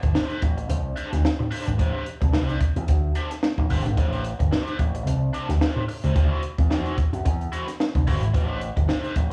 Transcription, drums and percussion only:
0.03 kick, closed hi-hat
0.15 snare
0.30 closed hi-hat
0.42 kick, closed hi-hat
0.58 closed hi-hat
0.70 closed hi-hat
0.97 closed hi-hat
1.13 snare, closed hi-hat
1.25 snare
1.52 open hi-hat
1.67 closed hi-hat
1.79 kick, closed hi-hat
2.06 closed hi-hat
2.22 kick, closed hi-hat
2.33 snare
2.49 closed hi-hat
2.61 kick, closed hi-hat
2.76 closed hi-hat
2.88 kick, closed hi-hat
3.15 closed hi-hat
3.31 snare, closed hi-hat
3.43 snare
3.58 kick
3.70 kick, open hi-hat
3.86 closed hi-hat
3.97 kick, closed hi-hat
4.13 closed hi-hat
4.24 closed hi-hat
4.40 kick, closed hi-hat
4.53 snare
4.67 closed hi-hat
4.79 kick, closed hi-hat
4.95 closed hi-hat
5.07 closed hi-hat
5.34 closed hi-hat
5.50 snare, closed hi-hat
5.61 snare
5.89 open hi-hat
6.04 closed hi-hat
6.16 kick, closed hi-hat
6.43 closed hi-hat
6.58 kick, closed hi-hat
6.71 snare
6.86 closed hi-hat
6.98 kick, closed hi-hat
7.13 closed hi-hat
7.26 kick, closed hi-hat
7.41 closed hi-hat
7.53 closed hi-hat
7.68 snare, closed hi-hat
7.80 snare
7.95 kick, closed hi-hat
8.07 kick, open hi-hat
8.23 closed hi-hat
8.34 kick, closed hi-hat
8.61 closed hi-hat
8.77 kick, closed hi-hat
8.89 snare
9.04 closed hi-hat
9.16 kick, closed hi-hat

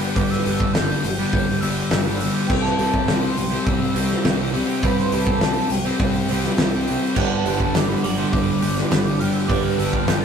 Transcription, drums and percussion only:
0.16 kick, open hi-hat
0.32 snare
0.46 open hi-hat
0.60 kick
0.75 snare, open hi-hat
1.04 open hi-hat
1.33 kick, open hi-hat
1.62 open hi-hat
1.91 snare, open hi-hat
2.20 open hi-hat
2.50 kick, crash
2.65 snare
2.79 open hi-hat
2.94 kick
3.08 snare, open hi-hat
3.37 open hi-hat
3.66 kick, open hi-hat
3.96 open hi-hat
4.10 snare
4.25 snare, open hi-hat
4.54 open hi-hat
4.83 kick, open hi-hat
4.98 snare
5.12 open hi-hat
5.27 kick
5.41 snare, open hi-hat
5.70 open hi-hat
5.99 kick, open hi-hat
6.28 open hi-hat
6.44 snare
6.58 snare, open hi-hat
6.87 open hi-hat
7.16 kick, crash
7.46 open hi-hat
7.60 kick
7.74 snare, open hi-hat, tambourine
8.04 open hi-hat
8.33 kick, open hi-hat
8.62 open hi-hat
8.78 snare
8.91 snare, open hi-hat, tambourine
9.21 open hi-hat
9.50 kick, open hi-hat
9.79 open hi-hat
9.93 kick
10.08 snare, open hi-hat, tambourine

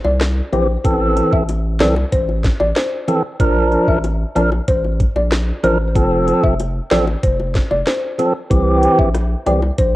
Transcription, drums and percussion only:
0.05 high bongo
0.21 cross-stick, snare, closed hi-hat, high bongo
0.53 closed hi-hat, low bongo
0.85 kick, closed hi-hat
1.17 closed hi-hat, high bongo
1.33 kick
1.49 closed hi-hat, high bongo
1.80 cross-stick, snare, closed hi-hat, low bongo
1.96 high bongo
2.12 kick, closed hi-hat
2.29 high bongo
2.44 kick, snare, closed hi-hat
2.60 high bongo
2.76 cross-stick, snare, closed hi-hat, high bongo
3.08 closed hi-hat, low bongo
3.40 kick, closed hi-hat
3.72 closed hi-hat, high bongo
3.88 kick
4.04 closed hi-hat, high bongo
4.36 closed hi-hat, low bongo
4.52 high bongo
4.68 kick, closed hi-hat
4.84 high bongo
5.00 kick, closed hi-hat
5.16 high bongo
5.32 cross-stick, snare, closed hi-hat, high bongo
5.64 closed hi-hat, low bongo
5.95 kick, closed hi-hat
6.27 closed hi-hat, high bongo
6.43 kick
6.59 closed hi-hat, high bongo
6.91 cross-stick, snare, closed hi-hat, low bongo
7.07 high bongo
7.23 kick, closed hi-hat
7.40 high bongo
7.55 kick, snare, closed hi-hat
7.71 high bongo
7.87 cross-stick, snare, closed hi-hat, high bongo
8.19 closed hi-hat, low bongo
8.51 kick, closed hi-hat
8.83 closed hi-hat
8.99 kick
9.14 cross-stick, closed hi-hat, high bongo
9.46 closed hi-hat, low bongo
9.62 high bongo
9.78 kick, closed hi-hat

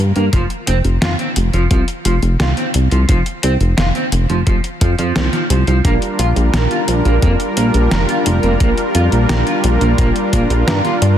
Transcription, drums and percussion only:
0.16 closed hi-hat
0.33 kick, closed hi-hat
0.50 closed hi-hat
0.67 closed hi-hat
0.85 closed hi-hat
1.02 snare, closed hi-hat
1.19 closed hi-hat
1.36 closed hi-hat
1.53 closed hi-hat
1.71 kick, closed hi-hat
1.88 closed hi-hat
2.05 closed hi-hat
2.23 closed hi-hat
2.40 snare, closed hi-hat
2.57 closed hi-hat
2.74 closed hi-hat
2.91 closed hi-hat
3.09 kick, closed hi-hat
3.26 closed hi-hat
3.43 closed hi-hat
3.61 closed hi-hat
3.78 snare, closed hi-hat
3.95 closed hi-hat
4.12 closed hi-hat
4.30 closed hi-hat
4.47 kick, closed hi-hat
4.64 closed hi-hat
4.81 kick, closed hi-hat
4.99 closed hi-hat
5.16 snare, closed hi-hat
5.33 snare, closed hi-hat
5.50 closed hi-hat
5.67 closed hi-hat
5.85 kick, closed hi-hat
6.02 closed hi-hat
6.19 closed hi-hat
6.36 closed hi-hat
6.54 snare, closed hi-hat
6.71 closed hi-hat
6.88 closed hi-hat
7.05 closed hi-hat
7.22 kick, closed hi-hat
7.40 closed hi-hat
7.57 closed hi-hat
7.74 closed hi-hat
7.91 snare, closed hi-hat
8.09 closed hi-hat
8.26 closed hi-hat
8.43 closed hi-hat
8.60 kick, closed hi-hat
8.78 closed hi-hat
8.95 closed hi-hat
9.12 closed hi-hat
9.29 snare, closed hi-hat
9.47 closed hi-hat
9.64 closed hi-hat
9.81 closed hi-hat
9.98 kick, closed hi-hat
10.16 closed hi-hat
10.33 kick, closed hi-hat
10.50 closed hi-hat
10.68 snare, closed hi-hat
10.85 snare, closed hi-hat
11.02 closed hi-hat

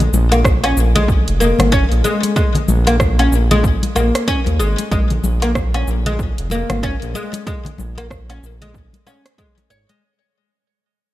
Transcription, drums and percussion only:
0.00 closed hi-hat, low conga, cabasa
0.13 muted conga, high conga, cabasa
0.32 closed hi-hat, high conga, cabasa, low woodblock
0.45 kick, cross-stick, cabasa
0.64 closed hi-hat, cabasa, low woodblock
0.77 cabasa
0.96 closed hi-hat, low conga, cabasa
1.08 kick, cabasa
1.28 closed hi-hat, cabasa
1.41 muted conga, cabasa
1.59 cross-stick, closed hi-hat, high conga, low conga, cabasa, low woodblock
1.72 kick, cabasa
1.92 closed hi-hat, cabasa
2.05 high conga, cabasa
2.23 closed hi-hat, muted conga, cabasa
2.36 kick, cabasa
2.55 closed hi-hat, low conga, cabasa
2.68 muted conga, high conga, cabasa
2.87 closed hi-hat, high conga, cabasa, low woodblock
3.00 kick, cross-stick, cabasa
3.19 closed hi-hat, cabasa, low woodblock
3.33 cabasa
3.51 closed hi-hat, low conga, cabasa
3.64 kick, muted conga, cabasa
3.83 closed hi-hat, high conga, cabasa
3.95 muted conga, cabasa, low woodblock
4.15 cross-stick, closed hi-hat, cabasa
4.28 kick, cabasa
4.46 closed hi-hat, muted conga, cabasa
4.60 cabasa
4.78 closed hi-hat, muted conga, cabasa
4.91 kick, cabasa
5.10 closed hi-hat, low conga, cabasa
5.24 muted conga, high conga, cabasa
5.42 closed hi-hat, high conga, cabasa, low woodblock
5.55 kick, cross-stick, cabasa
5.74 closed hi-hat, cabasa, low woodblock
5.88 cabasa
6.06 closed hi-hat, low conga, cabasa
6.19 kick, cabasa
6.38 closed hi-hat, cabasa
6.50 muted conga, cabasa
6.70 cross-stick, closed hi-hat, high conga, low conga, cabasa, low woodblock
6.83 kick, cabasa
7.02 closed hi-hat, cabasa
7.14 high conga, cabasa
7.33 closed hi-hat, muted conga, cabasa
7.47 kick, cabasa
7.65 closed hi-hat, low conga, cabasa
7.78 muted conga, high conga, cabasa
7.97 closed hi-hat, high conga, cabasa, low woodblock
8.10 kick, cross-stick, cabasa
8.30 closed hi-hat, cabasa, low woodblock
8.44 cabasa
8.62 closed hi-hat, low conga, cabasa
8.74 kick, muted conga, cabasa
8.93 closed hi-hat, high conga, cabasa
9.06 muted conga, cabasa, low woodblock
9.26 cross-stick, closed hi-hat, cabasa
9.38 kick, cabasa
9.58 closed hi-hat, muted conga, cabasa
9.71 cabasa
9.89 closed hi-hat, muted conga, cabasa

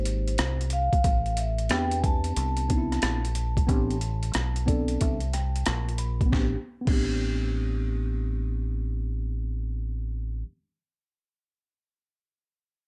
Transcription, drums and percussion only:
0.05 closed hi-hat
0.28 closed hi-hat
0.38 cross-stick, closed hi-hat
0.61 closed hi-hat
0.70 closed hi-hat
0.93 kick, closed hi-hat
1.04 kick, closed hi-hat
1.26 closed hi-hat
1.37 closed hi-hat
1.58 closed hi-hat
1.69 cross-stick, closed hi-hat
1.91 closed hi-hat
2.04 kick, closed hi-hat
2.24 closed hi-hat
2.36 closed hi-hat
2.57 closed hi-hat
2.70 kick, closed hi-hat
2.92 cross-stick, closed hi-hat
3.02 cross-stick, closed hi-hat
3.25 closed hi-hat
3.35 closed hi-hat
3.57 kick, closed hi-hat
3.69 kick, closed hi-hat
3.91 closed hi-hat
4.01 closed hi-hat
4.23 closed hi-hat
4.34 cross-stick, closed hi-hat
4.56 closed hi-hat
4.68 kick, closed hi-hat
4.88 closed hi-hat
5.01 kick, closed hi-hat
5.20 closed hi-hat
5.33 cross-stick, closed hi-hat
5.56 closed hi-hat
5.66 cross-stick, closed hi-hat
5.89 closed hi-hat
5.98 closed hi-hat
6.21 kick, closed hi-hat
6.33 kick, snare
6.87 kick, crash

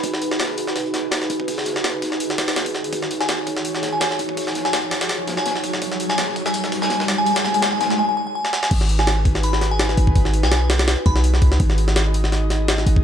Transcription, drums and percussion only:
0.03 kick, closed hi-hat, open hi-hat
0.14 snare
0.22 closed hi-hat, open hi-hat
0.31 snare
0.39 snare, closed hi-hat, open hi-hat
0.49 snare
0.58 closed hi-hat, open hi-hat
0.67 snare
0.76 snare, closed hi-hat, open hi-hat
0.86 closed hi-hat
0.94 snare, closed hi-hat, open hi-hat
1.11 snare, closed hi-hat, open hi-hat
1.21 snare, closed hi-hat
1.30 closed hi-hat, open hi-hat
1.40 kick
1.48 kick, open hi-hat
1.58 snare
1.65 snare, closed hi-hat, open hi-hat
1.76 snare
1.84 snare, closed hi-hat, open hi-hat
2.02 kick, snare, closed hi-hat, open hi-hat
2.12 snare
2.20 closed hi-hat, open hi-hat
2.30 snare
2.38 snare, closed hi-hat, open hi-hat
2.48 snare, open hi-hat
2.56 snare, closed hi-hat, open hi-hat
2.66 kick, open hi-hat
2.74 snare, closed hi-hat
2.84 open hi-hat
2.93 kick, closed hi-hat, open hi-hat
3.02 snare
3.11 closed hi-hat, open hi-hat
3.21 snare
3.28 snare, closed hi-hat, open hi-hat
3.38 snare
3.47 kick, closed hi-hat, open hi-hat
3.57 snare
3.65 closed hi-hat, open hi-hat
3.75 snare, closed hi-hat
3.83 snare, closed hi-hat, open hi-hat
4.01 snare, closed hi-hat, open hi-hat
4.11 snare, closed hi-hat
4.19 closed hi-hat, open hi-hat
4.29 kick
4.37 kick, open hi-hat
4.47 snare
4.55 snare, closed hi-hat, open hi-hat
4.65 snare
4.73 snare, closed hi-hat, open hi-hat
4.91 snare, closed hi-hat, open hi-hat
5.01 snare, open hi-hat
5.09 snare, closed hi-hat, open hi-hat
5.28 kick, snare, closed hi-hat, open hi-hat
5.37 snare
5.46 snare, closed hi-hat, open hi-hat
5.55 snare
5.64 kick, closed hi-hat, open hi-hat
5.73 snare
5.82 kick, closed hi-hat, open hi-hat
5.92 snare
6.00 closed hi-hat, open hi-hat
6.10 snare
6.18 snare, closed hi-hat, open hi-hat
6.28 snare
6.36 kick, closed hi-hat, open hi-hat
6.46 snare
6.54 closed hi-hat, open hi-hat
6.64 snare, closed hi-hat
6.72 kick, snare, closed hi-hat, open hi-hat
6.82 snare
6.90 snare, closed hi-hat, open hi-hat
7.00 snare, closed hi-hat
7.08 snare, closed hi-hat, open hi-hat
7.26 open hi-hat
7.36 snare, open hi-hat
7.44 snare, closed hi-hat
7.54 open hi-hat
7.62 snare, closed hi-hat, open hi-hat
7.80 snare, closed hi-hat, open hi-hat
7.90 snare
8.45 snare
8.53 snare
8.63 snare
8.71 kick, open hi-hat, crash
8.81 snare
8.89 open hi-hat
8.99 snare
9.07 snare, open hi-hat
9.25 kick, open hi-hat
9.35 snare
9.43 open hi-hat
9.53 snare
9.61 snare, open hi-hat
9.79 snare, open hi-hat
9.89 snare
9.97 open hi-hat
10.07 kick
10.15 kick, open hi-hat
10.25 snare
10.34 open hi-hat
10.43 snare
10.52 snare, open hi-hat
10.70 snare, open hi-hat
10.79 snare, open hi-hat
10.88 snare, open hi-hat
11.06 kick, open hi-hat
11.16 snare
11.24 open hi-hat
11.34 snare
11.42 kick, open hi-hat
11.52 snare
11.60 kick, open hi-hat
11.70 snare
11.78 open hi-hat
11.88 snare
11.96 snare, open hi-hat
12.14 open hi-hat
12.24 snare
12.32 snare, open hi-hat
12.50 snare, open hi-hat
12.68 snare, open hi-hat
12.78 snare
12.87 open hi-hat
12.96 kick

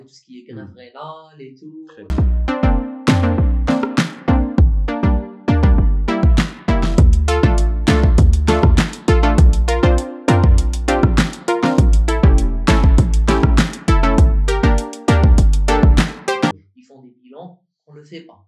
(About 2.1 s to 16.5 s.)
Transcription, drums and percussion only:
3.08 snare, clap
3.68 snare
3.83 cross-stick
3.98 snare, clap
4.58 kick
5.63 kick
6.23 kick
6.38 snare, clap
6.83 snare
6.98 kick, closed hi-hat
7.13 closed hi-hat
7.28 closed hi-hat
7.43 kick
7.58 closed hi-hat
7.88 snare, clap, closed hi-hat
8.03 kick
8.18 kick, closed hi-hat
8.33 closed hi-hat
8.48 snare, closed hi-hat
8.63 kick, cross-stick
8.78 snare, clap, closed hi-hat
8.93 closed hi-hat
9.08 closed hi-hat
9.38 kick, closed hi-hat
9.53 closed hi-hat
9.69 closed hi-hat
9.98 closed hi-hat
10.28 closed hi-hat
10.44 kick
10.58 closed hi-hat
10.73 closed hi-hat
10.88 closed hi-hat
11.03 kick, cross-stick
11.18 snare, clap, closed hi-hat
11.33 closed hi-hat
11.48 closed hi-hat
11.64 snare
11.78 kick, closed hi-hat
11.93 closed hi-hat
12.08 closed hi-hat
12.24 kick
12.38 closed hi-hat
12.68 snare, clap, closed hi-hat
12.84 kick
12.98 kick, closed hi-hat
13.14 closed hi-hat
13.28 snare, closed hi-hat
13.43 kick, cross-stick
13.58 snare, clap, closed hi-hat
13.73 closed hi-hat
13.88 closed hi-hat
14.18 kick, closed hi-hat
14.48 closed hi-hat
14.78 closed hi-hat
14.93 closed hi-hat
15.08 closed hi-hat
15.24 kick
15.38 closed hi-hat
15.53 closed hi-hat
15.68 closed hi-hat
15.83 kick
15.98 snare, clap, closed hi-hat
16.28 closed hi-hat
16.43 snare

